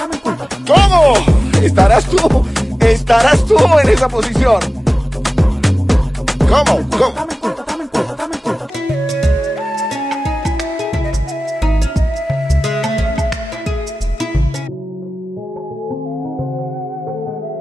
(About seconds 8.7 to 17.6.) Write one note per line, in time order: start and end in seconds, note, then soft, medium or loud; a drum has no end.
8.70 14.68 F#4 medium
8.74 8.88 E4 loud
8.74 shaker soft
8.89 8.95 D#5 loud
8.89 darbuka dum medium
8.94 9.59 C#5 loud
9.09 9.22 C#4 medium
9.09 shaker medium
9.23 9.36 C#2 medium
9.23 9.90 G#3 medium
9.23 kick loud
9.23 shaker soft
9.44 shaker soft
9.57 9.91 A5 loud
9.57 darbuka ka soft
9.57 darbuka tek medium
9.78 shaker medium
9.91 10.24 C#4 medium
9.91 9.96 A5 medium
9.91 shaker medium
9.95 10.58 G#5 loud
10.11 darbuka ka medium
10.11 darbuka tek medium
10.11 low woodblock medium
10.11 shaker soft
10.25 10.44 D#4 medium
10.25 kick medium
10.45 10.77 E4 medium
10.45 kick medium
10.45 low woodblock medium
10.45 shaker medium
10.59 11.01 E5 loud
10.59 finger snap medium
10.59 shaker soft
10.79 10.93 G#4 medium
10.79 shaker soft
10.93 11.12 E4 medium
10.93 kick medium
10.93 darbuka tek medium
10.93 darbuka dum medium
11.04 11.10 D#5 medium
11.13 11.22 G#1 loud
11.13 darbuka tek medium
11.13 shaker medium
11.27 11.33 F#5 medium
11.27 shaker medium
11.32 11.91 E5 loud
11.48 shaker soft
11.62 11.85 G#1 medium
11.62 11.81 D#4 medium
11.62 darbuka tek medium
11.82 11.96 C#4 medium
11.82 shaker medium
11.95 12.08 A1 loud
11.95 12.06 D#5 loud
11.95 kick loud
11.95 shaker medium
12.06 13.96 E5 loud
12.16 shaker soft
12.29 darbuka ka soft
12.29 darbuka tek medium
12.29 darbuka dum medium
12.50 12.59 C#2 medium
12.50 darbuka dum medium
12.50 shaker medium
12.64 12.83 G#3 loud
12.64 shaker medium
12.83 12.97 A3 loud
12.83 darbuka ka medium
12.83 darbuka tek medium
12.83 low woodblock medium
12.83 shaker soft
12.98 13.11 A1 medium
12.98 13.17 C#4 loud
12.98 kick medium
13.18 kick medium
13.18 low woodblock medium
13.18 shaker medium
13.32 finger snap medium
13.32 kick medium
13.32 shaker medium
13.52 13.66 E4 medium
13.52 darbuka tek medium
13.52 shaker soft
13.66 13.85 G#4 medium
13.66 kick medium
13.66 darbuka ka soft
13.87 shaker medium
14.00 14.13 E1 medium
14.00 shaker medium
14.20 14.34 E4 loud
14.20 shaker soft
14.34 14.47 A1 loud
14.34 darbuka dum medium
14.54 14.68 C#4 medium
14.54 shaker medium
14.68 15.35 F#3 medium
14.68 17.61 F#4 medium
15.02 darbuka ka soft
15.02 darbuka tek medium
15.16 17.61 C5 medium
15.23 shaker medium
15.32 17.61 D#3 medium
15.37 15.69 G#3 medium
15.37 16.07 G#5 medium
15.56 darbuka ka medium
15.56 darbuka tek medium
15.56 low woodblock medium
15.56 shaker soft
15.67 15.90 A3 medium
15.67 17.61 G#4 medium
15.90 16.22 C4 medium
15.90 low woodblock soft
15.90 shaker medium
16.05 16.20 F5 medium
16.05 shaker soft
16.20 17.41 F#5 medium
16.24 16.38 D#4 medium
16.39 16.58 C4 medium
16.39 darbuka tek medium
16.39 darbuka dum medium
16.58 darbuka tek medium
16.58 shaker medium
16.74 shaker soft
16.94 shaker soft
17.07 17.26 A3 medium
17.07 darbuka tek medium
17.27 17.41 G#3 medium
17.27 shaker medium
17.41 17.61 F#3 medium
17.41 17.61 E5 medium
17.41 shaker soft